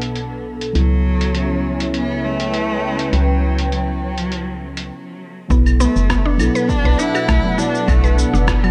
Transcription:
Already playing: B1 B2 F#3 B3 D4 E4 A4 F#5
0.02 closed hi-hat
0.16 closed hi-hat
0.61 closed hi-hat
0.73 C#2 C#3 F#3 B3 E4, closed hi-hat
0.77 A4
1.01 E4
1.10 C#4
1.21 closed hi-hat
1.35 closed hi-hat
1.80 closed hi-hat
1.94 B3, closed hi-hat
2.07 B4
2.15 G5
2.24 A3
2.40 closed hi-hat
2.54 closed hi-hat
2.99 closed hi-hat
3.13 C#2 F#3, closed hi-hat
3.59 closed hi-hat
3.72 F#3, closed hi-hat
4.18 closed hi-hat
4.32 closed hi-hat
4.77 closed hi-hat
5.48 B1 B2 F#3 B3 E4 A4, kick, cabasa
5.66 cabasa, claves
5.72 B3
5.80 A3 B3, cabasa
5.96 F#1, cabasa
6.09 B3, kick, cross-stick, cabasa
6.17 A3
6.24 B3 D4
6.36 B1 F#3 B3 D4 F#5, cabasa, claves
6.40 E4 A4
6.55 B4, cabasa
6.66 D4 A4, kick, cabasa
6.85 B1 B4
6.98 D4 E4, cabasa
7.15 F#4, cabasa, claves
7.28 B1 A3, kick, cross-stick, cabasa
7.43 F#3 B3 E4 B4
7.57 F#3 B3 D4 E4 D5, cabasa
7.75 cabasa
7.86 B1 F#3 A3 B3 E4 A4, kick, cabasa, claves
8.04 B4, cabasa
8.17 B3, cabasa
8.34 F#1 D4, cabasa
8.47 kick, cross-stick, cabasa
8.63 F#3, claves

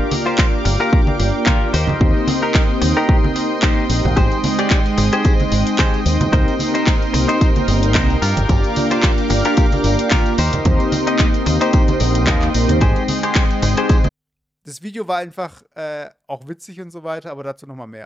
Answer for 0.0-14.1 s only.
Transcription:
Already playing: A#3 D4 F4 G4 A#4 D5 F5 G5 D6
0.11 open hi-hat, high conga
0.26 F4 G4 C5
0.38 kick, clap
0.65 G1, muted clean electric guitar stroke, open hi-hat, high conga
0.80 F4 G4 A#4
0.92 A#3 D4 F4 G4 D5, kick
1.07 high conga
1.19 G1, muted clean electric guitar stroke, open hi-hat
1.46 F4 G4 A#4, kick, clap, high conga
1.73 D#2 D#4 G4 C5 D#5 C6, open hi-hat
1.87 high conga, low conga
1.99 D#2 A#3 C4 D#4 G4 C5, kick, low conga
2.28 open hi-hat, high conga
2.42 D#4 G4 A#4
2.54 kick, clap
2.82 D#2, muted clean electric guitar stroke, open hi-hat, high conga
2.97 D#4 G4 A#4
3.08 A#3 C4 D#4 G4 C5, kick
3.24 high conga
3.36 muted clean electric guitar stroke, open hi-hat
3.62 D#4 G4 C5, kick, clap, high conga
3.89 A#1, open hi-hat
4.04 A#1, muted clean electric guitar stroke, high conga, low conga
4.16 G#1 G#3 C4 D#4 G4 G#4 C5 G5, kick, closed hi-hat, tambourine, low conga
4.32 closed hi-hat, tambourine
4.44 open hi-hat, tambourine, high conga
4.59 G4 G#4 D5, closed hi-hat, tambourine
4.70 kick, clap, closed hi-hat, tambourine
4.86 closed hi-hat, tambourine
4.98 G#1, muted clean electric guitar stroke, open hi-hat, tambourine, high conga
5.13 G4 G#4 C5, closed hi-hat, tambourine
5.23 G#3 C4 D#4 C5 G5, kick, closed hi-hat, tambourine
5.40 closed hi-hat, tambourine, high conga
5.52 G#1, muted clean electric guitar stroke, open hi-hat, tambourine
5.67 closed hi-hat, tambourine
5.78 G4 G#4 C5, kick, clap, closed hi-hat, tambourine, high conga
5.94 closed hi-hat, tambourine
6.06 D#2, open hi-hat, tambourine
6.20 muted clean electric guitar stroke, closed hi-hat, tambourine, high conga, low conga
6.31 C2 A#3 C4 D#4 G4 A#4 C5 C6, kick, closed hi-hat, tambourine, low conga
6.48 closed hi-hat, tambourine
6.59 open hi-hat, tambourine, high conga
6.74 D#4 A#4 C5, closed hi-hat, tambourine
6.87 kick, clap, closed hi-hat, tambourine
7.02 closed hi-hat, tambourine
7.14 C2, muted clean electric guitar stroke, open hi-hat, tambourine, high conga
7.28 D#4 A#4 C5, closed hi-hat, tambourine
7.40 A#3 C4 D#4 G4 C5, kick, closed hi-hat, tambourine
7.56 closed hi-hat, tambourine, high conga
7.68 G1, muted clean electric guitar stroke, open hi-hat, tambourine
7.83 closed hi-hat, tambourine
7.95 C2 D#4 A#4 C5, kick, clap, closed hi-hat, tambourine, high conga
8.10 closed hi-hat, tambourine
8.22 G2 F4 G4 A#4 F5 D6, open hi-hat, tambourine
8.37 G1, closed hi-hat, tambourine, high conga, low conga
8.48 G1 A#3 D4 F4 G4 D5, kick, closed hi-hat, tambourine, low conga
8.63 closed hi-hat, tambourine
8.76 open hi-hat, tambourine, high conga
8.91 F4 G4 C5, closed hi-hat, tambourine
9.03 kick, clap, closed hi-hat, tambourine
9.18 closed hi-hat, tambourine
9.30 G1, muted clean electric guitar stroke, open hi-hat, tambourine, high conga
9.45 F4 G4 A#4, closed hi-hat, tambourine
9.56 A#3 D4 F4 G4 D5, kick, closed hi-hat, tambourine
9.72 closed hi-hat, tambourine, high conga
9.84 G1, muted clean electric guitar stroke, open hi-hat, tambourine
9.99 closed hi-hat, tambourine
10.11 F4 G4 A#4, kick, clap, closed hi-hat, tambourine, high conga
10.26 closed hi-hat, tambourine
10.38 D#2 D#4 G4 C5 D#5 G5 C6, open hi-hat, tambourine
10.53 closed hi-hat, tambourine, high conga, low conga
10.64 D#2 A#3 C4 D#4 G4 C5, kick, closed hi-hat, tambourine, low conga
10.80 closed hi-hat, tambourine
10.92 open hi-hat, tambourine, high conga
11.07 D#4 G4 D#5, closed hi-hat, tambourine
11.19 kick, clap, closed hi-hat, tambourine
11.34 closed hi-hat, tambourine
11.46 D#2, muted clean electric guitar stroke, open hi-hat, tambourine, high conga
11.61 D#4 G4 C5, closed hi-hat, tambourine
11.73 A#3 C4 D#4 G4 C5, kick, closed hi-hat, tambourine
11.88 closed hi-hat, tambourine, high conga
12.00 A#1, muted clean electric guitar stroke, open hi-hat, tambourine
12.15 closed hi-hat, tambourine
12.27 D#2 D#4 G4 A#4, kick, clap, closed hi-hat, tambourine, high conga
12.42 A#3 C4 D#4 G4 C5, clap, closed hi-hat, tambourine
12.54 A#1 A#3 C4 D#4 G4 C5, open hi-hat, tambourine
12.69 D#2, muted clean electric guitar stroke, closed hi-hat, tambourine, high conga, low conga
12.81 G#1 G#3 C4 D#4 G4 G#4 C5 G5, kick, closed hi-hat, tambourine, low conga
12.96 closed hi-hat, tambourine
13.08 open hi-hat, tambourine, high conga
13.23 G4 G#4 C5, closed hi-hat, tambourine
13.35 kick, clap, closed hi-hat, tambourine
13.51 closed hi-hat, tambourine
13.62 G#1, muted clean electric guitar stroke, open hi-hat, tambourine, high conga
13.77 G4 G#4 C5, closed hi-hat, tambourine
13.89 G#3 C4 D#4 C5 G5, kick, closed hi-hat, tambourine
14.04 closed hi-hat, tambourine, high conga

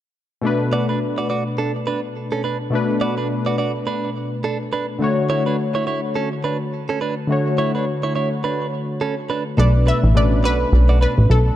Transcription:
0.42 B2 A3 D4
0.47 B4
0.73 F#4 D5
0.89 D4 B4
1.18 F#4 D5
1.30 F#4 D5
1.58 D4 A4
1.87 D4 B4
2.32 C#4 A4
2.44 D4 B4
2.70 B2 A3 D4
2.75 B4
3.01 F#4 D5
3.18 D4 B4
3.46 F#4 D5
3.58 F#4 D5
3.87 D4 B4
4.44 D4 A4
4.73 D4 B4
4.99 D3 A3 F#4
5.04 C#5
5.30 E4 C#5
5.46 D4 B4
5.75 E4 C#5
5.87 E4 C#5
6.15 C#4 A4
6.44 D4 B4
6.89 C#4 A4
7.01 D4 B4
7.27 D3 A3 F#4
7.32 C#5
7.58 E4 C#5
7.75 D4 B4
8.03 E4 C#5
8.16 E4 C#5
8.44 D4 B4
9.01 C#4 A4
9.30 D4 B4
9.57 B1 B2 A3 D4 A4 B4 D5
9.87 D4 B4 E5
10.03 A1
10.14 B2 A3 C#4 B4 D5
10.22 D4
10.44 B1 F#4 B4 D5
10.73 B1
10.89 F#4 D5
11.01 D4 B4
11.18 A1
11.30 B1 A4

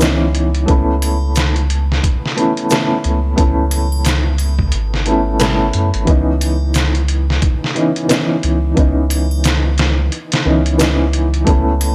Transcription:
Already playing: C#2 D#4
0.00 E3 B3 C#4 D#4, snare, closed hi-hat, shaker
0.35 closed hi-hat
0.55 closed hi-hat
0.66 C#2 A3 B3 C#4, kick, closed hi-hat
0.71 E4
1.02 closed hi-hat, triangle
1.35 snare, closed hi-hat, shaker
1.56 closed hi-hat
1.70 closed hi-hat
1.92 snare
2.03 kick, closed hi-hat
2.26 snare
2.36 A3 B3 C#4 E4, closed hi-hat
2.57 closed hi-hat
2.70 A3 B3 C#4 E4, snare, closed hi-hat, shaker
3.04 C#2, closed hi-hat
3.36 C#2 A3 B3 C#4, kick, closed hi-hat
3.40 E4
3.71 closed hi-hat, triangle
3.92 triangle
4.05 snare, closed hi-hat, shaker
4.38 closed hi-hat, triangle
4.59 kick
4.72 G#1, closed hi-hat
4.94 snare
5.06 A3 B3 C#4 E4, closed hi-hat
5.39 A3 B3 C#4 E4, snare, closed hi-hat, shaker
5.73 F#2, closed hi-hat
5.94 G#1, closed hi-hat
6.05 C#2 E3 B3 C#4, kick, closed hi-hat
6.10 D#4
6.41 closed hi-hat, triangle
6.74 snare, closed hi-hat, shaker
6.95 closed hi-hat
7.08 closed hi-hat
7.30 snare
7.42 kick, closed hi-hat
7.64 snare
7.75 E3 B3 C#4 D#4, closed hi-hat
7.96 closed hi-hat
8.08 E3 B3 C#4 D#4, snare, closed hi-hat, shaker
8.43 C#2, closed hi-hat
8.75 C#2 E3 B3 C#4, kick, closed hi-hat
8.80 D#4
9.10 closed hi-hat, triangle
9.31 triangle
9.44 snare, closed hi-hat, shaker
9.78 snare, closed hi-hat
10.12 closed hi-hat
10.32 snare, closed hi-hat
10.45 C#2 E3 B3 C#4 D#4
10.66 closed hi-hat
10.78 E3 B3 C#4 D#4, snare, closed hi-hat, shaker
11.13 closed hi-hat
11.34 closed hi-hat
11.45 C#2 A3 B3 C#4, kick, closed hi-hat
11.49 E4
11.81 closed hi-hat, triangle

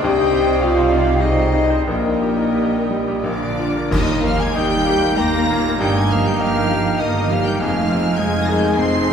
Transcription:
0.02 C2 C3 G3 G4 C5 D#5 G5
0.19 D#4
0.33 G4
0.47 C5
0.61 F4 G4 C5 D5 F5 G5
0.77 C5
0.91 D#4
1.07 G4
1.21 G3 D#4 G#4 C5 D#5
1.39 G4
1.54 D#4 G4
1.70 C5
1.87 A#1 A#2 G3 A#3 A#4 D#5 G5
2.06 D#4
2.22 G4
2.37 D#4
2.55 G4
2.71 D#4
2.90 G3
3.08 G4
3.23 A#1 A#2 D3 F3 A#4 D5 F5 D6
3.43 D4
3.59 F4
3.76 A#4
3.91 D#2 D#3 A#3 D#4 G4 D#5 D#6, concert bass drum, crash
4.10 D#4 A#4
4.23 F3 A#3 G4 F5 F6
4.38 G#3 D#4 A#4 G#5 G#6
4.54 D#2 G3 A#3 D#4 G4 D#5 G5 G6
4.73 D#4 A#4
4.84 G4 F5
4.89 A#3 G4
5.04 D#4 A#4
5.17 D#2 A#3 G4 G5 A#5 A#6
5.36 D#4 A#4
5.48 A#2 A#3 G4 F5
5.66 D#4 A#4
5.80 G1 G2 G3 A#3 G4 D#5 G5 G6
5.95 G#3 D#4 A#4 G#5 G#6
6.11 F3 A#3 G4 F5 F6
6.25 G3 D#4 A#4 G5 G6
6.40 G1 F3 A#3 D#4 G4 F5 G5 F6
6.57 D#4 A#4
6.71 A#3 G4
6.88 D#4 A#4
7.00 G1 D#3 A#3 A#4 D#5 D#6
7.04 A#3 G4
7.18 D#4 A#4
7.29 F3 G3 F5 F6
7.34 A#3 G4
7.44 G3 D#4 A#4 G5 G6
7.59 F1 F2 F3 G#3 D#4 G#4 F5 G#5 F6
7.63 F4
7.78 D#4 F4
7.91 C4 F4 G#4
8.07 D#4 F4
8.17 F1 G#3 D#4 F4 G#4 F5 G#5 G#6
8.35 D#4 F4
8.43 A#6
8.48 F4 G#4 A#4 G#6
8.59 G6
8.65 D#4 F4 G#6
8.75 G#5 C7
8.79 F1 C4 F4 G#4 C6
8.96 D#4 F4
9.09 G5

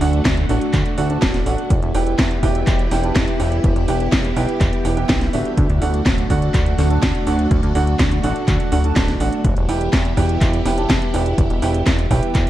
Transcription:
Already playing: A3 D4 F#4
0.01 D2 D4 F#4 A4 F#5, open hi-hat
0.13 closed hi-hat
0.25 D2, kick, snare, clap, closed hi-hat
0.37 closed hi-hat
0.49 A1 D4 F#4 A4 F#5, open hi-hat
0.61 closed hi-hat
0.74 D2, kick, clap, closed hi-hat
0.86 closed hi-hat
0.98 D2 D4 F#4 A4 F#5, open hi-hat
1.10 D4 F#4 A4 A5, closed hi-hat
1.22 D1, kick, snare, clap, closed hi-hat
1.34 snare, closed hi-hat
1.46 A1 D4 F#4 A4 F#5, open hi-hat
1.58 closed hi-hat
1.70 E1 B3 E4 G4, kick, closed hi-hat
1.82 E1, closed hi-hat
1.94 E1 E4 G4 B4 G5, open hi-hat
2.07 closed hi-hat
2.19 E2, kick, snare, clap, closed hi-hat
2.31 closed hi-hat
2.43 E1 E4 G4 B4 G5, kick, open hi-hat
2.55 closed hi-hat
2.67 E1, kick, clap, closed hi-hat
2.79 closed hi-hat
2.91 E1 E4 G4 B4 G5, snare, open hi-hat
3.03 E4 G4 B4 A5, closed hi-hat
3.15 E1, kick, snare, clap, closed hi-hat
3.28 closed hi-hat
3.40 E1 E4 G4 B4 G5, open hi-hat
3.52 closed hi-hat
3.64 E1, kick, closed hi-hat
3.76 E1, closed hi-hat
3.88 E1 E4 G4 B4 G5, open hi-hat
4.00 closed hi-hat
4.12 E1, kick, snare, clap, closed hi-hat
4.24 closed hi-hat
4.36 B1 E4 G4 B4 G5, open hi-hat
4.49 closed hi-hat
4.61 E1, kick, clap, closed hi-hat
4.73 closed hi-hat
4.85 E1 E4 G4 B4 G5, open hi-hat
4.97 E4 G4 B4 G5, closed hi-hat
5.09 B1, kick, snare, clap, closed hi-hat
5.21 snare, closed hi-hat
5.33 D1 D4 F#4 A4 E5, open hi-hat
5.45 closed hi-hat
5.57 D2 A3 D4 F#4, kick, closed hi-hat
5.70 D2, closed hi-hat
5.82 D2 D4 F#4 A4 F#5, open hi-hat
5.94 closed hi-hat
6.06 D1, kick, snare, clap, closed hi-hat
6.18 closed hi-hat
6.30 D2 D4 F#4 A4 F#5, kick, open hi-hat
6.42 closed hi-hat
6.54 D2, kick, clap, closed hi-hat
6.66 closed hi-hat
6.78 D2 D4 F#4 A4 F#5, snare, open hi-hat
6.90 D4 F#4 A4 A5, closed hi-hat
7.03 D2, kick, snare, clap, closed hi-hat
7.15 closed hi-hat
7.27 D2 D4 F#4 A4 F#5, open hi-hat
7.39 closed hi-hat
7.51 D2, kick, closed hi-hat
7.63 D2, closed hi-hat
7.75 D2 D4 F#4 A4 F#5, open hi-hat
7.87 closed hi-hat
7.99 D2, kick, snare, clap, closed hi-hat
8.11 closed hi-hat
8.23 A1 D4 F#4 A4 F#5, open hi-hat
8.36 closed hi-hat
8.48 D2, kick, clap, closed hi-hat
8.60 closed hi-hat
8.72 D2 D4 F#4 A4 F#5, open hi-hat
8.84 D4 F#4 A4 A5, closed hi-hat
8.96 D1, kick, snare, clap, closed hi-hat
9.08 snare, closed hi-hat
9.20 A1 D4 F#4 A4 F#5, open hi-hat
9.32 closed hi-hat
9.44 E1 B3 E4 G4, kick, closed hi-hat
9.57 E1, closed hi-hat
9.69 E1 E4 G4 B4 G5, open hi-hat
9.81 closed hi-hat
9.93 E2, kick, snare, clap, closed hi-hat
10.05 closed hi-hat
10.17 E1 E4 G4 B4 G5, kick, open hi-hat
10.29 closed hi-hat
10.41 E1, kick, clap, closed hi-hat
10.53 closed hi-hat
10.65 E1 E4 G4 B4 G5, snare, open hi-hat
10.77 E4 G4 B4 A5, closed hi-hat
10.90 E1, kick, snare, clap, closed hi-hat
11.02 closed hi-hat
11.14 E1 E4 G4 B4 G5, open hi-hat
11.26 closed hi-hat
11.38 E1, kick, closed hi-hat
11.50 E1, closed hi-hat
11.62 E1 E4 G4 B4 G5, open hi-hat
11.74 closed hi-hat
11.86 E1, kick, snare, clap, closed hi-hat
11.99 closed hi-hat
12.11 B1 E4 G4 B4 G5, kick, open hi-hat
12.23 closed hi-hat
12.35 E1, kick, clap, closed hi-hat

